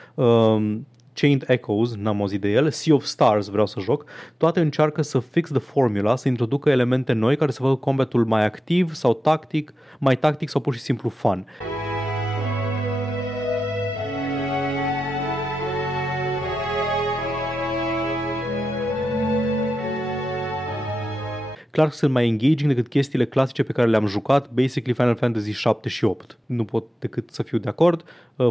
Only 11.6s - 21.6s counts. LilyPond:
<<
  \new Staff \with { instrumentName = "Violin section" } { \time 3/4 \key fis \dorian \tempo 4 = 73 gis''8 fis''8 e''2~ | e''4 a''2 | gis''4 gis''4 gis''4 | a''4 a''4 gis''4 | }
  \new Staff \with { instrumentName = "Violin section" } { \time 3/4 \key fis \dorian b'2 dis''8 e''8 | fis''2 cis''4 | e''8 dis''8 cis''4 cis''4~ | cis''2 dis''8 bis'8 | }
  \new Staff \with { instrumentName = "Viola section" } { \time 3/4 \key fis \dorian gis'4 cis''8 b'4. | a'8 gis'8 a'2 | cis''4 cis''4 gis'8 b'8~ | b'4 a'2 | }
  \new Staff \with { instrumentName = "Cello section" } { \time 3/4 \key fis \dorian e'4 b4. r8 | cis'4. e'8 fis'4 | gis'4 e'4. gis8 | a4 fis'4 dis'4 | }
  \new Staff \with { instrumentName = "Double bass section" } { \clef bass \time 3/4 \key fis \dorian gis,,2. | fis,,2. | e,,2. | fis,,4 fis,,4 gis,,4 | }
>>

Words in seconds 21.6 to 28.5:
Clar că sunt mai engaging decât chestiile clasice pe care le-am jucat, basically Final Fantasy 7 și 8. Nu pot decât să fiu de acord. Uh,